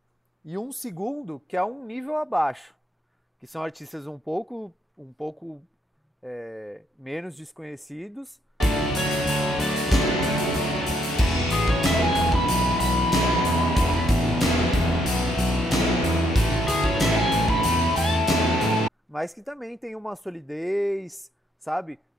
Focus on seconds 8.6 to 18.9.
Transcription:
<<
  \new Staff \with { instrumentName = "Electric slide guitar" } { \time 4/4 \key e \mixolydian \tempo 4 = 93 d''8 cis''4 d''2 r8 | r8 gis'16 cis''16 e''16 gis''8 b''8. b''4.~ | b''8 r2. r8 | r8 gis'16 cis''16 e''16 gis''8 b''8. a''4. | }
  \new Staff \with { instrumentName = "Distorted electric guitar" } { \clef bass \time 4/4 \key e \mixolydian <d fis a d'>8 fis8 d8 fis8 d'8 a8 fis8 d8 | <e, b, e>2 <e, b, e>2 | <e, b, e>2 <e, b, e>2 | <a, e a>2 <a, e a>2 | }
  \new Staff \with { instrumentName = "Fingered electric bass" } { \clef bass \time 4/4 \key e \mixolydian d,8 d,8 d,8 d,8 d,8 d,8 d,8 d,8 | e,,8 a,,8 e,,8 e,,8 b,,8 b,,8 b,,8 e,8 | e,,8 a,,8 e,,8 e,,8 b,,8 b,,8 b,,8 e,8 | a,,8 d,8 a,,8 a,,8 e,8 e,8 e,8 a,8 | }
  \new DrumStaff \with { instrumentName = "Drums" } \drummode { \time 4/4 <hh bd>8 hh16 hh16 hh8 hh16 hh16 <hh bd sn>8 hh16 hh16 hh8 hh16 hh16 | <cymc bd>8 hh16 bd16 <hh sn>8 hh16 bd16 hh8 hh8 <hh sn>8 hh8 | <hh bd>8 <hh bd>8 <hh sn>8 <hh bd>8 hh8 hh8 <hh sn>8 hh8 | <hh bd>8 hh16 bd16 <hh sn>8 hh16 bd16 hh8 hh8 <hh sn>8 <hh sn>8 | }
>>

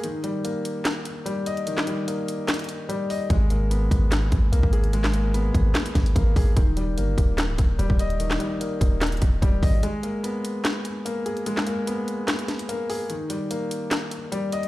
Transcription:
<<
  \new Staff \with { instrumentName = "Felt piano" } { \time 4/4 \key gis \minor \tempo 4 = 147 dis8 g8 ais2 g8 dis''8 | dis8 g8 ais2 g8 dis''8 | gis8 ais8 b2 ais8 gis'8 | gis8 ais8 b2 ais8 gis'8 |
dis8 g8 ais2 g8 dis''8 | dis8 g8 ais2 g8 dis''8 | gis8 ais8 b2 ais8 gis'8 | gis8 ais8 b2 ais8 gis'8 |
dis8 g8 ais2 g8 dis''8 | }
  \new Staff \with { instrumentName = "808-style bass" } { \clef bass \time 4/4 \key gis \minor r1 | r1 | gis,,4. gis,,4 gis,,8 b,,16 gis,,8.~ | gis,,4. gis,,8 r8 gis,,8 gis,,8 gis,,8 |
dis,,4 g,,8 dis,,8. cis,,16 dis,,8 dis,,16 dis,,8.~ | dis,,8 r4 dis,,4 dis,,8 dis,,8 gis,,8 | r1 | r1 |
r1 | }
  \new DrumStaff \with { instrumentName = "Drums" } \drummode { \time 4/4 hh8 hh8 hh8 hh8 <hc hh sn>8 hh8 hh8 hh16 hh16 | hh16 <hc sn>16 hh8 hh8 hh8 <hc hh sn>32 hh32 hh32 hh32 hh8 hh8 hho8 | <hh bd>8 hh8 hh8 <hh bd>8 <hc hh sn>8 <hh bd>8 hh16 bd16 hh16 hh16 | hh16 <hc sn>16 hh8 hh8 <hh bd>8 <hc hh sn>16 hh16 <hh bd sn>16 hh16 <hh bd>8 <hho bd>8 |
<hh bd>8 hh8 hh8 <hh bd>8 <hc hh sn>8 <hh bd>8 hh16 bd16 hh16 hh16 | hh16 <hc sn>16 hh8 hh8 <hh bd>8 <hc hh sn>32 hh32 hh32 hh32 <hh bd>8 <hh bd>8 <hho bd>8 | hh8 hh8 hh8 hh8 <hc hh sn>8 hh8 hh8 hh16 hh16 | hh16 <hc sn>16 hh8 hh8 hh8 <hc hh sn>16 hh16 <hh sn>16 hh16 hh8 hho8 |
hh8 hh8 hh8 hh8 <hc hh sn>8 hh8 hh8 hh16 hh16 | }
>>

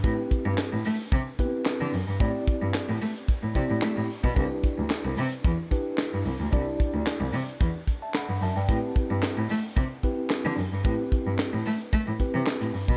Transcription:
<<
  \new Staff \with { instrumentName = "Tine electric piano" } { \time 4/4 \key a \minor \tempo 4 = 111 << { r1 | r1 | r1 | r2 r8. <e'' a''>16 <fis'' b''>8 <e'' a''>16 <d'' g''>16~ |
<d'' g''>16 r2. r8. | r1 | } \\ { <c' e' g' b'>4. r4 <b c' e' g' b'>4 r8 | <c' e' g' d''>4. r4 <c' e' g' d''>4 r8 | <d' e' g' b'>4. r4 <d' e' g' b'>4 r8 | <d' e' g' d''>4. r2 r8 |
<c' e' g' b'>4. r4 <c' e' g' b'>4 r8 | <c' e' g' b'>4. r4 <c' e' g' b'>4 r8 | } >> }
  \new Staff \with { instrumentName = "Cello" } { \clef bass \time 4/4 \key a \minor a,8. g,16 r16 a,16 a8 c8 r8. d16 fis,16 g,16 | a,8. g,16 r16 a,16 a8 r16 a,16 c16 a,16 a16 a,16 r16 b,16 | c,8. d,16 r16 c,16 c8 e,8 r8. g,16 c,16 d,16 | c,8. d,16 r16 c,16 c8 e,8 r8. g,16 fis,16 g,16 |
a,8. g,16 r16 a,16 a8 c8 r8. d16 fis,16 g,16 | a,8. g,16 r16 a,16 a8 a16 a,16 r16 c16 r16 a,16 g,16 b,16 | }
  \new DrumStaff \with { instrumentName = "Drums" } \drummode { \time 4/4 <hh bd>8 <hh bd>8 <hc hh sn>8 hho8 <hh bd>8 <hh bd>8 <hc hh sn>8 hho8 | <hh bd>8 <hh bd>8 <hc hh sn>8 hho16 hh16 <hh bd>8 <hh bd>8 <hc hh sn>8 hho16 bd16 | <hh bd>8 <hh bd>8 <hc hh sn>8 hho16 hh16 <hh bd>8 <hh bd>8 <hc hh sn>8 hho8 | <hh bd>8 <hh bd>8 <hc hh sn>8 hho16 hh16 <hh bd>8 <hh bd>8 <hc hh sn>8 hho8 |
<hh bd>8 <hh bd>8 <hc hh sn>8 hho8 <hh bd>8 <hh bd>8 <hc hh sn>8 hho8 | <hh bd>8 <hh bd>8 <hc hh sn>8 hho16 hh16 <hh bd>8 <hh bd>8 <hc hh sn>16 hh16 hho16 bd16 | }
>>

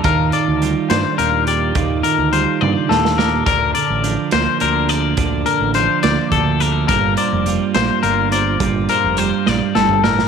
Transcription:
<<
  \new Staff \with { instrumentName = "Clean electric guitar" } { \time 6/8 \key g \minor \tempo 4. = 70 bes'8 d''4 c''8 bes'8 d''8~ | d''8 bes'8 c''8 d''8 a'8 bes'8 | bes'8 d''4 c''8 bes'8 d''8~ | d''8 bes'8 c''8 d''8 a'8 bes'8 |
bes'8 d''4 c''8 bes'8 d''8~ | d''8 bes'8 c''8 d''8 a'8 bes'8 | }
  \new Staff \with { instrumentName = "Clean electric guitar" } { \time 6/8 \key g \minor << { f'8 a'8 f'8 d'8 f'8 g'8 | f'8 a'8 f'8 d'8 f'8 g'8 | d'8 a'8 d'8 bes8 d'8 a'8 | d'8 a'8 d'8 bes8 d'8 a'8 |
<g bes f' a'>8 c''8 f'8 bes8 f'8 c''8 | f'8 c''8 f'2 | } \\ { ees4 g4 bes,4 | ees4 g4 bes,4 | d4 f4 d4 | d4 f4 d4 |
g,4 g4 d4 | g,4 g4 g,8 a,8 | } >> }
  \new Staff \with { instrumentName = "Fingered electric bass" } { \clef bass \time 6/8 \key g \minor ees,8 r16 d,8 r16 g,16 r16 ees,4 | ees,8 r16 d,8 r16 g,16 r16 ees,4 | d,8 r16 a,,8 r16 d,16 r16 d,4 | d,8 r16 a,,8 r16 d,16 r16 d,4 |
g,,8 r16 f,,8 r16 bes,,16 r16 g,,4 | g,,8 r16 f,,8 r16 bes,,16 r16 g,,4 | }
  \new DrumStaff \with { instrumentName = "Drums" } \drummode { \time 6/8 <hh bd>8 hh8 hh8 <hh sn>8 hh8 hh8 | <hh bd>8 hh8 hh8 tommh8 sn16 sn16 sn8 | <hh bd>8 hh8 hh8 <hh sn>8 hh8 hh8 | <hh bd>8 hh8 hh8 <hh sn>8 <hh bd>8 hh8 |
<hh bd>8 hh8 hh8 <hh sn>8 hh8 hh8 | <hh bd>8 hh8 hh8 sn8 sn16 toml16 sn16 sn16 | }
>>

